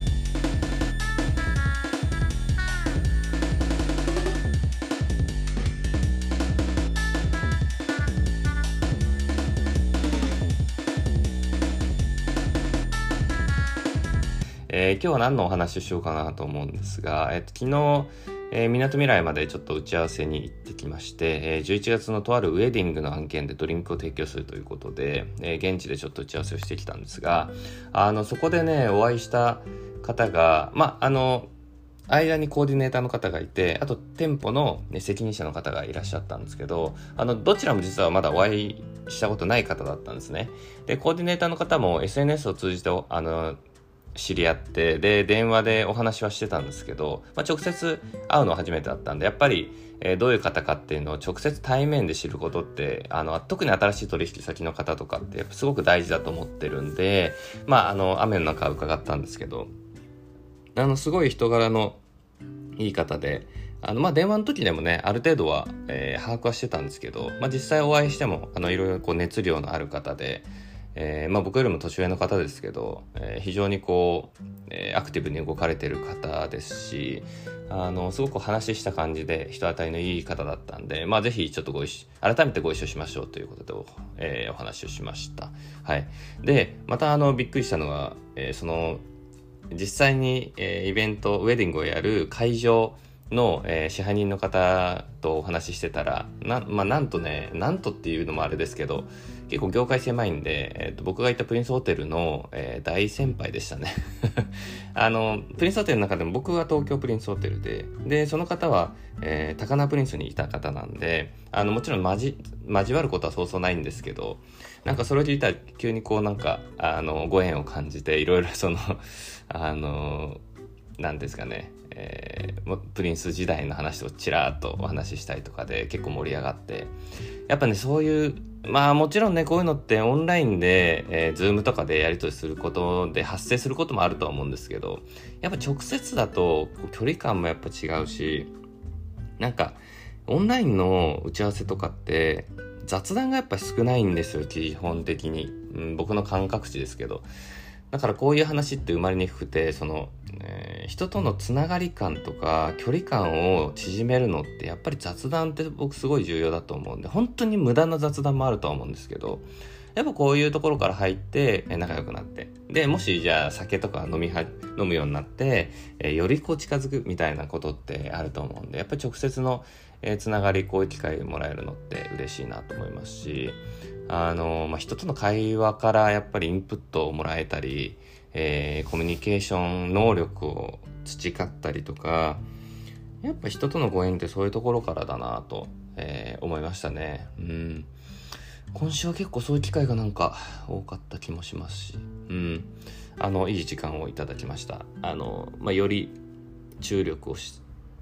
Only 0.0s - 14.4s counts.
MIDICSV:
0, 0, Header, 1, 5, 480
1, 0, Start_track
1, 0, Tempo, 372671
1, 85, Time_signature, 4, 2, 24, 8
1, 18581, End_track
2, 0, Start_track
2, 0, Title_t, "Synth texture"
2, 0, Program_c, 0, 99
2, 0, Note_on_c, 0, 93, 84
2, 7753, Note_off_c, 0, 93, 0
2, 7768, Note_on_c, 0, 93, 83
2, 18581, Note_off_c, 0, 93, 0
2, 18581, End_track
3, 0, Start_track
3, 0, Title_t, "Muted trumpet"
3, 0, Program_c, 1, 59
3, 1286, Note_on_c, 1, 69, 95
3, 1575, Note_off_c, 1, 69, 0
3, 1764, Note_on_c, 1, 64, 96
3, 1998, Note_off_c, 1, 64, 0
3, 2006, Note_on_c, 1, 61, 97
3, 2485, Note_off_c, 1, 61, 0
3, 2721, Note_on_c, 1, 64, 89
3, 2802, Note_off_c, 1, 64, 0
3, 2844, Note_on_c, 1, 64, 77
3, 2921, Note_off_c, 1, 64, 0
3, 3321, Note_on_c, 1, 66, 96
3, 3805, Note_off_c, 1, 66, 0
3, 8964, Note_on_c, 1, 69, 96
3, 9254, Note_off_c, 1, 69, 0
3, 9439, Note_on_c, 1, 64, 98
3, 9732, Note_off_c, 1, 64, 0
3, 10154, Note_on_c, 1, 62, 89
3, 10239, Note_off_c, 1, 62, 0
3, 10290, Note_on_c, 1, 62, 77
3, 10364, Note_off_c, 1, 62, 0
3, 10880, Note_on_c, 1, 62, 92
3, 10962, Note_off_c, 1, 62, 0
3, 11006, Note_on_c, 1, 62, 79
3, 11082, Note_off_c, 1, 62, 0
3, 16641, Note_on_c, 1, 69, 99
3, 16933, Note_off_c, 1, 69, 0
3, 17119, Note_on_c, 1, 64, 95
3, 17347, Note_off_c, 1, 64, 0
3, 17354, Note_on_c, 1, 61, 100
3, 17840, Note_off_c, 1, 61, 0
3, 18079, Note_on_c, 1, 64, 90
3, 18161, Note_off_c, 1, 64, 0
3, 18199, Note_on_c, 1, 64, 79
3, 18278, Note_off_c, 1, 64, 0
3, 18581, End_track
4, 0, Start_track
4, 0, Title_t, "808-style bass"
4, 0, Program_c, 2, 38
4, 0, Note_on_c, 2, 30, 85
4, 788, Note_off_c, 2, 30, 0
4, 807, Note_on_c, 2, 30, 99
4, 1023, Note_off_c, 2, 30, 0
4, 1045, Note_on_c, 2, 28, 105
4, 1870, Note_off_c, 2, 28, 0
4, 1892, Note_on_c, 2, 33, 93
4, 1995, Note_off_c, 2, 33, 0
4, 2726, Note_on_c, 2, 30, 100
4, 2943, Note_off_c, 2, 30, 0
4, 2967, Note_on_c, 2, 28, 93
4, 3667, Note_off_c, 2, 28, 0
4, 3684, Note_on_c, 2, 28, 80
4, 3796, Note_off_c, 2, 28, 0
4, 3811, Note_on_c, 2, 33, 86
4, 4628, Note_off_c, 2, 33, 0
4, 4640, Note_on_c, 2, 33, 99
4, 4859, Note_off_c, 2, 33, 0
4, 4886, Note_on_c, 2, 31, 108
4, 5709, Note_off_c, 2, 31, 0
4, 5729, Note_on_c, 2, 37, 92
4, 5833, Note_off_c, 2, 37, 0
4, 6568, Note_on_c, 2, 33, 101
4, 6783, Note_off_c, 2, 33, 0
4, 6807, Note_on_c, 2, 31, 93
4, 7507, Note_off_c, 2, 31, 0
4, 7527, Note_on_c, 2, 31, 81
4, 7638, Note_off_c, 2, 31, 0
4, 7654, Note_on_c, 2, 35, 85
4, 8469, Note_off_c, 2, 35, 0
4, 8489, Note_on_c, 2, 35, 100
4, 8704, Note_off_c, 2, 35, 0
4, 8725, Note_on_c, 2, 33, 107
4, 9549, Note_off_c, 2, 33, 0
4, 9568, Note_on_c, 2, 38, 93
4, 9673, Note_off_c, 2, 38, 0
4, 10401, Note_on_c, 2, 35, 100
4, 10620, Note_off_c, 2, 35, 0
4, 10645, Note_on_c, 2, 33, 92
4, 11346, Note_off_c, 2, 33, 0
4, 11366, Note_on_c, 2, 33, 83
4, 11477, Note_off_c, 2, 33, 0
4, 11487, Note_on_c, 2, 37, 86
4, 12306, Note_off_c, 2, 37, 0
4, 12323, Note_on_c, 2, 37, 100
4, 12541, Note_off_c, 2, 37, 0
4, 12566, Note_on_c, 2, 35, 108
4, 13390, Note_off_c, 2, 35, 0
4, 13411, Note_on_c, 2, 40, 90
4, 13515, Note_off_c, 2, 40, 0
4, 14246, Note_on_c, 2, 37, 102
4, 14462, Note_off_c, 2, 37, 0
4, 14484, Note_on_c, 2, 35, 91
4, 15186, Note_off_c, 2, 35, 0
4, 15206, Note_on_c, 2, 35, 78
4, 15317, Note_off_c, 2, 35, 0
4, 15331, Note_on_c, 2, 30, 86
4, 16148, Note_off_c, 2, 30, 0
4, 16162, Note_on_c, 2, 30, 101
4, 16380, Note_off_c, 2, 30, 0
4, 16401, Note_on_c, 2, 28, 107
4, 17227, Note_off_c, 2, 28, 0
4, 17248, Note_on_c, 2, 33, 91
4, 17353, Note_off_c, 2, 33, 0
4, 18087, Note_on_c, 2, 30, 100
4, 18303, Note_off_c, 2, 30, 0
4, 18325, Note_on_c, 2, 28, 92
4, 18581, Note_off_c, 2, 28, 0
4, 18581, End_track
5, 0, Start_track
5, 0, Title_t, "Drums"
5, 86, Note_on_c, 9, 36, 103
5, 87, Note_on_c, 9, 51, 84
5, 215, Note_off_c, 9, 36, 0
5, 216, Note_off_c, 9, 51, 0
5, 327, Note_on_c, 9, 51, 69
5, 451, Note_on_c, 9, 38, 56
5, 456, Note_off_c, 9, 51, 0
5, 567, Note_off_c, 9, 38, 0
5, 567, Note_on_c, 9, 38, 117
5, 567, Note_on_c, 9, 51, 86
5, 690, Note_on_c, 9, 36, 99
5, 696, Note_off_c, 9, 38, 0
5, 696, Note_off_c, 9, 51, 0
5, 805, Note_on_c, 9, 38, 106
5, 805, Note_on_c, 9, 51, 80
5, 819, Note_off_c, 9, 36, 0
5, 928, Note_off_c, 9, 38, 0
5, 928, Note_on_c, 9, 38, 58
5, 934, Note_off_c, 9, 51, 0
5, 1044, Note_off_c, 9, 38, 0
5, 1044, Note_on_c, 9, 38, 108
5, 1044, Note_on_c, 9, 51, 79
5, 1173, Note_off_c, 9, 38, 0
5, 1173, Note_off_c, 9, 51, 0
5, 1285, Note_on_c, 9, 46, 80
5, 1414, Note_off_c, 9, 46, 0
5, 1525, Note_on_c, 9, 38, 115
5, 1525, Note_on_c, 9, 51, 85
5, 1651, Note_on_c, 9, 36, 101
5, 1654, Note_off_c, 9, 38, 0
5, 1654, Note_off_c, 9, 51, 0
5, 1767, Note_on_c, 9, 38, 58
5, 1767, Note_on_c, 9, 51, 67
5, 1779, Note_off_c, 9, 36, 0
5, 1896, Note_off_c, 9, 38, 0
5, 1896, Note_off_c, 9, 51, 0
5, 2008, Note_on_c, 9, 36, 106
5, 2009, Note_on_c, 9, 51, 85
5, 2132, Note_off_c, 9, 36, 0
5, 2132, Note_on_c, 9, 36, 98
5, 2137, Note_off_c, 9, 51, 0
5, 2249, Note_on_c, 9, 51, 70
5, 2260, Note_off_c, 9, 36, 0
5, 2373, Note_on_c, 9, 38, 57
5, 2378, Note_off_c, 9, 51, 0
5, 2486, Note_off_c, 9, 38, 0
5, 2486, Note_on_c, 9, 38, 114
5, 2486, Note_on_c, 9, 51, 86
5, 2611, Note_on_c, 9, 36, 98
5, 2615, Note_off_c, 9, 38, 0
5, 2615, Note_off_c, 9, 51, 0
5, 2729, Note_on_c, 9, 51, 69
5, 2740, Note_off_c, 9, 36, 0
5, 2852, Note_on_c, 9, 36, 98
5, 2858, Note_off_c, 9, 51, 0
5, 2968, Note_on_c, 9, 51, 92
5, 2981, Note_off_c, 9, 36, 0
5, 3097, Note_off_c, 9, 51, 0
5, 3207, Note_on_c, 9, 36, 101
5, 3208, Note_on_c, 9, 51, 81
5, 3336, Note_off_c, 9, 36, 0
5, 3337, Note_off_c, 9, 51, 0
5, 3448, Note_on_c, 9, 46, 72
5, 3577, Note_off_c, 9, 46, 0
5, 3686, Note_on_c, 9, 38, 103
5, 3686, Note_on_c, 9, 51, 79
5, 3811, Note_on_c, 9, 36, 88
5, 3815, Note_off_c, 9, 38, 0
5, 3815, Note_off_c, 9, 51, 0
5, 3925, Note_on_c, 9, 51, 84
5, 3926, Note_off_c, 9, 36, 0
5, 3926, Note_on_c, 9, 36, 108
5, 4054, Note_off_c, 9, 51, 0
5, 4055, Note_off_c, 9, 36, 0
5, 4168, Note_on_c, 9, 51, 70
5, 4292, Note_on_c, 9, 38, 58
5, 4297, Note_off_c, 9, 51, 0
5, 4407, Note_off_c, 9, 38, 0
5, 4407, Note_on_c, 9, 38, 114
5, 4407, Note_on_c, 9, 51, 87
5, 4531, Note_on_c, 9, 36, 100
5, 4536, Note_off_c, 9, 38, 0
5, 4536, Note_off_c, 9, 51, 0
5, 4648, Note_on_c, 9, 38, 104
5, 4648, Note_on_c, 9, 51, 81
5, 4659, Note_off_c, 9, 36, 0
5, 4771, Note_off_c, 9, 38, 0
5, 4771, Note_off_c, 9, 51, 0
5, 4771, Note_on_c, 9, 38, 106
5, 4771, Note_on_c, 9, 51, 84
5, 4886, Note_off_c, 9, 38, 0
5, 4886, Note_off_c, 9, 51, 0
5, 4886, Note_on_c, 9, 38, 103
5, 4886, Note_on_c, 9, 51, 80
5, 5012, Note_off_c, 9, 38, 0
5, 5012, Note_off_c, 9, 51, 0
5, 5012, Note_on_c, 9, 38, 104
5, 5012, Note_on_c, 9, 51, 79
5, 5127, Note_off_c, 9, 38, 0
5, 5127, Note_off_c, 9, 51, 0
5, 5127, Note_on_c, 9, 38, 105
5, 5127, Note_on_c, 9, 51, 78
5, 5249, Note_off_c, 9, 38, 0
5, 5249, Note_off_c, 9, 51, 0
5, 5249, Note_on_c, 9, 38, 110
5, 5249, Note_on_c, 9, 51, 84
5, 5365, Note_off_c, 9, 38, 0
5, 5365, Note_off_c, 9, 51, 0
5, 5365, Note_on_c, 9, 38, 107
5, 5365, Note_on_c, 9, 51, 79
5, 5487, Note_off_c, 9, 38, 0
5, 5487, Note_off_c, 9, 51, 0
5, 5487, Note_on_c, 9, 38, 107
5, 5487, Note_on_c, 9, 51, 84
5, 5603, Note_off_c, 9, 38, 0
5, 5603, Note_off_c, 9, 51, 0
5, 5603, Note_on_c, 9, 38, 55
5, 5603, Note_on_c, 9, 51, 66
5, 5732, Note_off_c, 9, 38, 0
5, 5732, Note_off_c, 9, 51, 0
5, 5844, Note_on_c, 9, 36, 108
5, 5844, Note_on_c, 9, 51, 83
5, 5968, Note_off_c, 9, 36, 0
5, 5968, Note_on_c, 9, 36, 103
5, 5973, Note_off_c, 9, 51, 0
5, 6083, Note_on_c, 9, 51, 69
5, 6097, Note_off_c, 9, 36, 0
5, 6206, Note_on_c, 9, 38, 58
5, 6212, Note_off_c, 9, 51, 0
5, 6323, Note_off_c, 9, 38, 0
5, 6323, Note_on_c, 9, 38, 115
5, 6323, Note_on_c, 9, 51, 86
5, 6449, Note_on_c, 9, 36, 95
5, 6452, Note_off_c, 9, 38, 0
5, 6452, Note_off_c, 9, 51, 0
5, 6565, Note_on_c, 9, 51, 70
5, 6578, Note_off_c, 9, 36, 0
5, 6690, Note_on_c, 9, 36, 98
5, 6694, Note_off_c, 9, 51, 0
5, 6805, Note_on_c, 9, 51, 88
5, 6819, Note_off_c, 9, 36, 0
5, 6934, Note_off_c, 9, 51, 0
5, 7049, Note_on_c, 9, 51, 68
5, 7173, Note_on_c, 9, 38, 47
5, 7178, Note_off_c, 9, 51, 0
5, 7286, Note_on_c, 9, 51, 78
5, 7287, Note_on_c, 9, 36, 100
5, 7302, Note_off_c, 9, 38, 0
5, 7415, Note_off_c, 9, 36, 0
5, 7415, Note_off_c, 9, 51, 0
5, 7527, Note_on_c, 9, 51, 61
5, 7649, Note_on_c, 9, 38, 50
5, 7655, Note_off_c, 9, 51, 0
5, 7765, Note_on_c, 9, 36, 104
5, 7765, Note_on_c, 9, 51, 85
5, 7778, Note_off_c, 9, 38, 0
5, 7894, Note_off_c, 9, 36, 0
5, 7894, Note_off_c, 9, 51, 0
5, 8006, Note_on_c, 9, 51, 70
5, 8132, Note_on_c, 9, 38, 57
5, 8134, Note_off_c, 9, 51, 0
5, 8245, Note_off_c, 9, 38, 0
5, 8245, Note_on_c, 9, 38, 114
5, 8245, Note_on_c, 9, 51, 88
5, 8369, Note_on_c, 9, 36, 97
5, 8374, Note_off_c, 9, 38, 0
5, 8374, Note_off_c, 9, 51, 0
5, 8484, Note_on_c, 9, 38, 106
5, 8484, Note_on_c, 9, 51, 80
5, 8498, Note_off_c, 9, 36, 0
5, 8609, Note_off_c, 9, 38, 0
5, 8609, Note_on_c, 9, 38, 58
5, 8613, Note_off_c, 9, 51, 0
5, 8722, Note_off_c, 9, 38, 0
5, 8722, Note_on_c, 9, 38, 105
5, 8722, Note_on_c, 9, 51, 79
5, 8851, Note_off_c, 9, 38, 0
5, 8851, Note_off_c, 9, 51, 0
5, 8963, Note_on_c, 9, 46, 81
5, 9091, Note_off_c, 9, 46, 0
5, 9203, Note_on_c, 9, 38, 116
5, 9203, Note_on_c, 9, 51, 89
5, 9327, Note_on_c, 9, 36, 100
5, 9332, Note_off_c, 9, 38, 0
5, 9332, Note_off_c, 9, 51, 0
5, 9442, Note_on_c, 9, 38, 57
5, 9442, Note_on_c, 9, 51, 68
5, 9456, Note_off_c, 9, 36, 0
5, 9571, Note_off_c, 9, 38, 0
5, 9571, Note_off_c, 9, 51, 0
5, 9681, Note_on_c, 9, 51, 83
5, 9683, Note_on_c, 9, 36, 105
5, 9806, Note_off_c, 9, 36, 0
5, 9806, Note_on_c, 9, 36, 103
5, 9810, Note_off_c, 9, 51, 0
5, 9920, Note_on_c, 9, 51, 73
5, 9935, Note_off_c, 9, 36, 0
5, 10047, Note_on_c, 9, 38, 56
5, 10049, Note_off_c, 9, 51, 0
5, 10160, Note_off_c, 9, 38, 0
5, 10160, Note_on_c, 9, 38, 117
5, 10160, Note_on_c, 9, 51, 87
5, 10286, Note_on_c, 9, 36, 99
5, 10289, Note_off_c, 9, 38, 0
5, 10289, Note_off_c, 9, 51, 0
5, 10401, Note_on_c, 9, 51, 72
5, 10415, Note_off_c, 9, 36, 0
5, 10527, Note_on_c, 9, 36, 97
5, 10530, Note_off_c, 9, 51, 0
5, 10641, Note_on_c, 9, 51, 88
5, 10655, Note_off_c, 9, 36, 0
5, 10770, Note_off_c, 9, 51, 0
5, 10883, Note_on_c, 9, 36, 99
5, 10883, Note_on_c, 9, 51, 78
5, 11011, Note_off_c, 9, 51, 0
5, 11012, Note_off_c, 9, 36, 0
5, 11123, Note_on_c, 9, 46, 75
5, 11252, Note_off_c, 9, 46, 0
5, 11364, Note_on_c, 9, 38, 103
5, 11364, Note_on_c, 9, 51, 81
5, 11488, Note_on_c, 9, 36, 89
5, 11492, Note_off_c, 9, 38, 0
5, 11492, Note_off_c, 9, 51, 0
5, 11602, Note_on_c, 9, 51, 87
5, 11604, Note_off_c, 9, 36, 0
5, 11604, Note_on_c, 9, 36, 106
5, 11730, Note_off_c, 9, 51, 0
5, 11732, Note_off_c, 9, 36, 0
5, 11843, Note_on_c, 9, 51, 72
5, 11968, Note_on_c, 9, 38, 57
5, 11972, Note_off_c, 9, 51, 0
5, 12083, Note_off_c, 9, 38, 0
5, 12083, Note_on_c, 9, 38, 115
5, 12083, Note_on_c, 9, 51, 87
5, 12208, Note_on_c, 9, 36, 96
5, 12212, Note_off_c, 9, 38, 0
5, 12212, Note_off_c, 9, 51, 0
5, 12322, Note_on_c, 9, 51, 69
5, 12337, Note_off_c, 9, 36, 0
5, 12447, Note_on_c, 9, 38, 58
5, 12451, Note_off_c, 9, 51, 0
5, 12563, Note_on_c, 9, 51, 87
5, 12565, Note_on_c, 9, 36, 113
5, 12576, Note_off_c, 9, 38, 0
5, 12692, Note_off_c, 9, 51, 0
5, 12693, Note_off_c, 9, 36, 0
5, 12806, Note_on_c, 9, 38, 101
5, 12806, Note_on_c, 9, 51, 79
5, 12928, Note_off_c, 9, 38, 0
5, 12928, Note_off_c, 9, 51, 0
5, 12928, Note_on_c, 9, 38, 107
5, 12928, Note_on_c, 9, 51, 81
5, 13044, Note_off_c, 9, 38, 0
5, 13044, Note_off_c, 9, 51, 0
5, 13044, Note_on_c, 9, 38, 105
5, 13044, Note_on_c, 9, 51, 80
5, 13169, Note_off_c, 9, 38, 0
5, 13169, Note_off_c, 9, 51, 0
5, 13169, Note_on_c, 9, 38, 107
5, 13169, Note_on_c, 9, 51, 82
5, 13286, Note_off_c, 9, 38, 0
5, 13286, Note_off_c, 9, 51, 0
5, 13286, Note_on_c, 9, 38, 55
5, 13286, Note_on_c, 9, 51, 68
5, 13415, Note_off_c, 9, 38, 0
5, 13415, Note_off_c, 9, 51, 0
5, 13525, Note_on_c, 9, 36, 109
5, 13525, Note_on_c, 9, 51, 84
5, 13650, Note_off_c, 9, 36, 0
5, 13650, Note_on_c, 9, 36, 97
5, 13653, Note_off_c, 9, 51, 0
5, 13763, Note_on_c, 9, 51, 71
5, 13778, Note_off_c, 9, 36, 0
5, 13890, Note_on_c, 9, 38, 56
5, 13892, Note_off_c, 9, 51, 0
5, 14005, Note_off_c, 9, 38, 0
5, 14005, Note_on_c, 9, 38, 115
5, 14005, Note_on_c, 9, 51, 88
5, 14129, Note_on_c, 9, 36, 99
5, 14134, Note_off_c, 9, 38, 0
5, 14134, Note_off_c, 9, 51, 0
5, 14244, Note_on_c, 9, 51, 70
5, 14258, Note_off_c, 9, 36, 0
5, 14369, Note_on_c, 9, 36, 97
5, 14373, Note_off_c, 9, 51, 0
5, 14483, Note_on_c, 9, 51, 89
5, 14498, Note_off_c, 9, 36, 0
5, 14612, Note_off_c, 9, 51, 0
5, 14724, Note_on_c, 9, 51, 68
5, 14849, Note_on_c, 9, 38, 48
5, 14852, Note_off_c, 9, 51, 0
5, 14965, Note_off_c, 9, 38, 0
5, 14965, Note_on_c, 9, 38, 116
5, 14965, Note_on_c, 9, 51, 89
5, 15094, Note_off_c, 9, 38, 0
5, 15094, Note_off_c, 9, 51, 0
5, 15208, Note_on_c, 9, 38, 54
5, 15208, Note_on_c, 9, 51, 69
5, 15336, Note_off_c, 9, 38, 0
5, 15336, Note_off_c, 9, 51, 0
5, 15447, Note_on_c, 9, 36, 104
5, 15447, Note_on_c, 9, 51, 83
5, 15575, Note_off_c, 9, 36, 0
5, 15576, Note_off_c, 9, 51, 0
5, 15686, Note_on_c, 9, 51, 72
5, 15810, Note_on_c, 9, 38, 59
5, 15815, Note_off_c, 9, 51, 0
5, 15926, Note_off_c, 9, 38, 0
5, 15926, Note_on_c, 9, 38, 114
5, 15926, Note_on_c, 9, 51, 86
5, 16049, Note_on_c, 9, 36, 97
5, 16054, Note_off_c, 9, 38, 0
5, 16054, Note_off_c, 9, 51, 0
5, 16165, Note_on_c, 9, 38, 105
5, 16165, Note_on_c, 9, 51, 79
5, 16178, Note_off_c, 9, 36, 0
5, 16289, Note_off_c, 9, 38, 0
5, 16289, Note_on_c, 9, 38, 57
5, 16293, Note_off_c, 9, 51, 0
5, 16404, Note_off_c, 9, 38, 0
5, 16404, Note_on_c, 9, 38, 106
5, 16404, Note_on_c, 9, 51, 81
5, 16533, Note_off_c, 9, 38, 0
5, 16533, Note_off_c, 9, 51, 0
5, 16645, Note_on_c, 9, 46, 81
5, 16774, Note_off_c, 9, 46, 0
5, 16883, Note_on_c, 9, 38, 115
5, 16883, Note_on_c, 9, 51, 87
5, 17009, Note_on_c, 9, 36, 102
5, 17012, Note_off_c, 9, 38, 0
5, 17012, Note_off_c, 9, 51, 0
5, 17125, Note_on_c, 9, 38, 57
5, 17125, Note_on_c, 9, 51, 69
5, 17137, Note_off_c, 9, 36, 0
5, 17254, Note_off_c, 9, 38, 0
5, 17254, Note_off_c, 9, 51, 0
5, 17365, Note_on_c, 9, 36, 110
5, 17366, Note_on_c, 9, 51, 87
5, 17490, Note_off_c, 9, 36, 0
5, 17490, Note_on_c, 9, 36, 99
5, 17495, Note_off_c, 9, 51, 0
5, 17608, Note_on_c, 9, 51, 71
5, 17619, Note_off_c, 9, 36, 0
5, 17730, Note_on_c, 9, 38, 55
5, 17737, Note_off_c, 9, 51, 0
5, 17844, Note_off_c, 9, 38, 0
5, 17844, Note_on_c, 9, 38, 119
5, 17844, Note_on_c, 9, 51, 88
5, 17969, Note_on_c, 9, 36, 99
5, 17973, Note_off_c, 9, 38, 0
5, 17973, Note_off_c, 9, 51, 0
5, 18084, Note_on_c, 9, 51, 69
5, 18098, Note_off_c, 9, 36, 0
5, 18209, Note_on_c, 9, 36, 97
5, 18213, Note_off_c, 9, 51, 0
5, 18325, Note_on_c, 9, 51, 92
5, 18338, Note_off_c, 9, 36, 0
5, 18454, Note_off_c, 9, 51, 0
5, 18581, End_track
0, 0, End_of_file